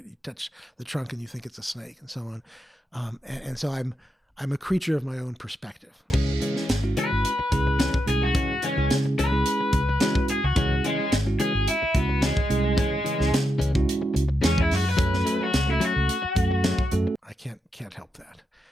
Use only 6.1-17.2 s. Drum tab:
CC |x---------------|----------------|----------------|----------------|
HH |--x-x-x-x-x-x-x-|x-x-x-x-x-x-x-x-|x-x-x-x-x-x-x-x-|x-x-x-x-x-x-x-o-|
SD |---oo-------o---|----o-------o---|----o-------o---|---oo-------o-o-|
BD |o---------o--o--|o---------o--o--|o---------o--o--|o------o-----o--|

CC |----------------|
HH |x-x-x-x-x-x-x-x-|
SD |-o--o-------o---|
BD |o---------o--o--|